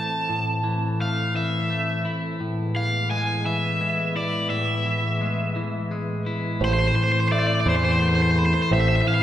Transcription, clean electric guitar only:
Already playing: E3 A3
0.29 A2
0.64 E3
1.00 A3
1.35 E3
1.70 A3
2.05 E4
2.40 A2
2.75 E3
3.10 G#3
3.45 E3
3.81 G#3
4.16 E4
4.51 A2
4.86 E3
5.21 G#3
5.56 E3
5.91 G#3
6.26 E4
6.61 A2
6.96 E3
7.32 A3
7.66 E3
8.02 A3
8.72 A2
9.07 E3

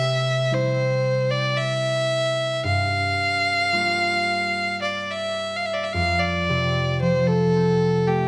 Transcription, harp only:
Already playing: C3 A3 C4
0.51 G3 C4 E4
2.64 G2
3.72 G3 A#3 F4
5.94 F2
6.49 C3
7.02 F3
7.56 C4
8.07 A3

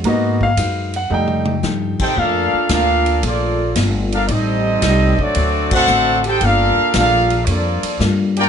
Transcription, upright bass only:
0.04 G#2
0.57 F#2
1.10 F2
1.63 G2
2.00 muted upright bass stroke
2.17 F2
2.53 muted upright bass stroke
2.69 D2
3.23 A#1
3.76 G1
4.29 A1
4.82 C2
5.19 muted upright bass stroke
5.35 D2
5.88 A1
6.41 G1
6.78 muted upright bass stroke
6.94 A#1
7.47 F2
7.83 muted upright bass stroke
7.99 G2

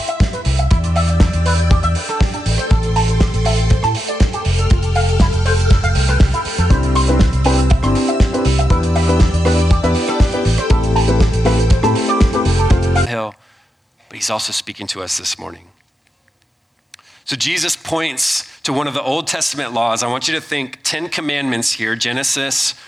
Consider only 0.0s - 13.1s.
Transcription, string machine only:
Already playing: E5
0.71 D5 G5 E6
2.46 A4 C6
4.46 A4 G5 F6
6.71 C4 E6
8.70 D5 G5 E6
10.46 A4
12.45 F6

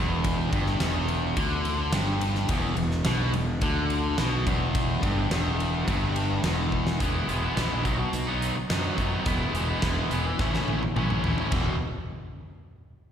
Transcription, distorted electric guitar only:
Already playing: E2
0.53 G2
0.81 E2
1.36 D3
1.93 G2
2.49 E2
2.77 E2
3.05 B2
3.34 E2
3.62 D3
4.18 B2
4.46 E2
5.03 G2
5.31 E2
5.88 G2
6.44 E2
7.00 E3 G#3 B3 E4
7.28 E3 G#3 B3 E4
7.42 G#3 B3 E4
7.56 E3 G#3 B3 E4
7.85 B2 D#3 F#3 B3 D#4
7.99 muted distorted electric guitar stroke
8.27 F#3 B3 D#4
8.56 muted distorted electric guitar stroke
8.70 B2 D#3 F#3 B3 D#4
8.98 D#3 F#3 B3 D#4
9.12 F#3 B3 D#4
9.26 E3 G#3 B3 E4
9.55 E3 G#3 B3 E4
9.68 G#3 B3 E4
9.83 E3 G#3 B3 E4
10.11 E3 G#3 B3 E4
10.27 muted distorted electric guitar stroke
10.40 A2 E3 A3 C#4 E4
10.54 A3 C#4 E4
10.82 muted distorted electric guitar stroke
10.96 A2 E3 A3 C#4 E4
11.24 E3 A3 C#4 E4
11.38 A3 C#4 E4
11.52 E2 B2 E3

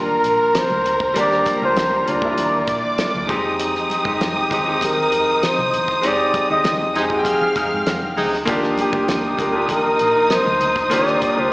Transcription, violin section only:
Already playing: A#4 A#5
2.68 D5 D6
3.29 D#4 D#6
7.26 F5 F6
8.47 D#4 D#6

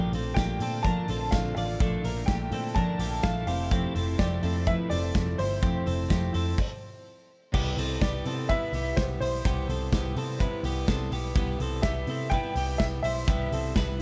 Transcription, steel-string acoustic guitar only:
Already playing: A#2 F3 A3 D4 F4
0.12 A3 D4 F4
0.35 F3 A3 D4 F4
0.59 A3 D4 F4
0.83 A#2 F3 A3 D4 F4
1.07 A3 D4 F4
1.31 F3 A3 D4 F4
1.55 A3 D4 F4
1.79 A#2 F3 A3 D4 F4
2.02 A3 D4 F4
2.26 F3 A3 D4 F4
2.51 A3 D4 F4
2.75 A#2 F3 A3 D4 F4
2.98 A3 D4 F4
3.22 F3 A3 D4 F4
3.47 A3 C4 E4
3.71 F3 A3 C4 E4
3.95 A3 C4 E4
4.18 F3 A3 C4 E4
4.42 A3 C4 E4
4.67 F3 A3 C4 E4
4.91 A3 C4 E4
5.13 F3 A3 C4 E4
5.37 A3 C4 E4
5.61 F3 A3 C4 E4
5.85 A3 C4 E4
6.09 F3 A3 C4 E4
6.33 A3 C4 E4
7.52 C3 G3 B3 E4
7.76 G3 B3 E4
8.00 C3 G3 B3 E4
8.25 G3 B3 E4
8.48 C3 G3 B3 E4
8.72 G3 B3 E4
8.96 C3 G3 B3 E4
9.20 G3 B3 E4
9.44 C3 G3 B3 E4
9.67 G3 B3 E4
9.91 C3 G3 B3 E4
10.14 G3 B3 E4
10.38 C3 G3 B3 E4
10.62 G3 B3 E4
10.86 C3 G3 B3 E4
11.10 G3 B3 E4
11.34 C3 G3 B3 E4
11.58 G3 B3 E4
11.82 C3 G3 B3 E4
12.06 G3 B3 E4
12.30 C3 G3 B3 E4
12.54 G3 B3 E4
12.79 C3 G3 B3 E4
13.03 G3 B3 E4
13.26 C3 G3 B3 E4
13.51 G3 B3 E4
13.74 C3 G3 B3 E4

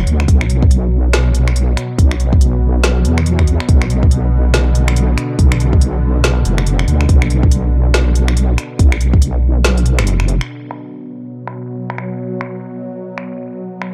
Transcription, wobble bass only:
0.07 D2
0.28 B1
1.98 B1
3.05 E2
3.69 B1
5.39 B1
6.45 F#1
6.88 D2
7.09 B1
8.79 B1
9.99 F#1

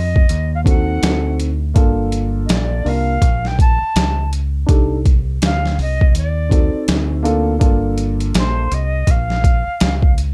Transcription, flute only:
Already playing: D#5
0.54 F5
0.68 F#5
2.45 D#5
2.51 D5
2.88 F5
3.46 G5
3.60 A5
5.44 F5
5.81 D#5
6.17 D5
8.37 C5
8.73 D#5
9.10 F5

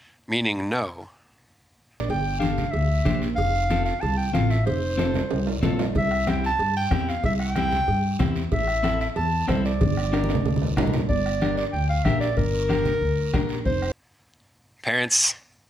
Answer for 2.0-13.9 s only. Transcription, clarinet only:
2.10 G5
2.39 F5
2.71 E5
3.36 F5
3.85 F5
4.01 A5
4.17 G5
4.34 F5
4.51 E5
4.66 C5
5.97 E5
6.29 G5
6.46 A5
6.77 G5
7.09 F5
7.25 E5
7.41 G5
8.52 E5
9.01 E5
9.16 A5
9.49 C5
9.66 D5
11.09 D5
11.57 D5
11.73 G5
11.89 F5
12.04 E5
12.20 D5
12.37 A#4
13.66 C5

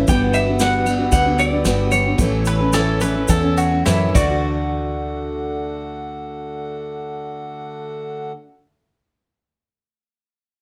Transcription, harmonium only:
0.10 G3 F#4 B4
2.19 A3 C#4 E4
4.16 D3 A3 F#4

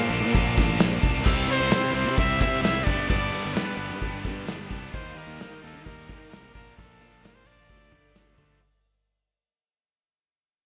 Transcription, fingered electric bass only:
0.09 A#1
0.20 A#2
0.34 A#1
0.57 A1
0.80 A#1
1.03 C2
1.26 C2
1.48 C3
1.60 C2
1.70 C3
1.93 C2
2.04 C3
2.18 C2
2.41 C3
2.61 C2
2.87 G1
3.10 G1
3.32 G2
3.45 G1
3.55 G2
3.77 G1
3.89 G2
4.01 G1
4.25 G2
4.45 G1
4.70 C2
4.93 D#2
5.15 D#3
5.27 D#2
5.40 D#3
5.64 D#2
5.73 D#3
5.86 D#2
6.09 D#3
6.32 C2
6.55 A#1
6.79 A#1
7.00 A#2
7.13 A#1
7.23 A#2
7.45 A#1
7.57 A1
7.69 D2
7.92 D3
8.15 D2
8.38 D3

